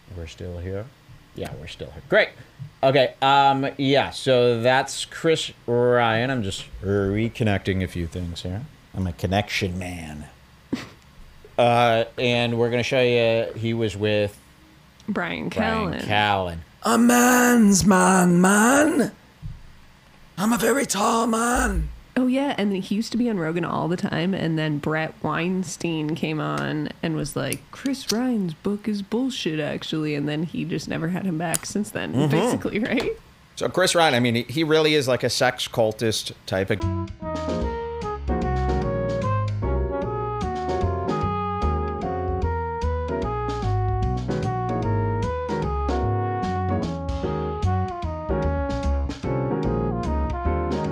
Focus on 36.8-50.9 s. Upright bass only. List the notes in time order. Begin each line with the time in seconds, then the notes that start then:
36.82 F#2
37.09 muted upright bass stroke
37.22 E2
37.62 D#2
38.02 C#2
38.42 C2
38.82 A#1
39.22 G#1
39.63 C2
39.89 muted upright bass stroke
40.02 A#1
40.42 D#2
40.82 F2
41.09 muted upright bass stroke
41.22 F#2
41.62 D#2
42.02 F2
42.42 E2
42.82 D#2
43.22 A#1
43.62 G#1
44.02 B1
44.42 A#1
44.82 G#1
45.23 D#2
45.63 C#2
46.02 G#2
46.43 F#2
46.82 E2
47.23 D#2
47.62 F#2
47.89 muted upright bass stroke
48.03 E2
48.29 muted upright bass stroke
48.44 D#2
48.57 C#2
48.70 A#1
48.84 C#2
49.10 muted upright bass stroke
49.24 C2
49.50 muted upright bass stroke
49.64 A#1
50.05 C#2
50.30 muted upright bass stroke
50.45 D#2
50.85 F#2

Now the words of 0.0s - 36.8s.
We're still here. Yeah, we're still here. Great. Okay. Um. Yeah. So that's Chris Ryan. I'm just reconnecting a few things here. I'm a connection man. uh, and we're gonna show you. He was with Brian Callen. Brian Callen. Callen. A man's man, man. I'm a very tall man. Oh yeah, and he used to be on Rogan all the time, and then Bret Weinstein came on and was like, "Chris Ryan's book is bullshit, actually," and then he just never had him back since then, Mhm. basically, right? So Chris Ryan, I mean, he, he really is like a sex cultist type of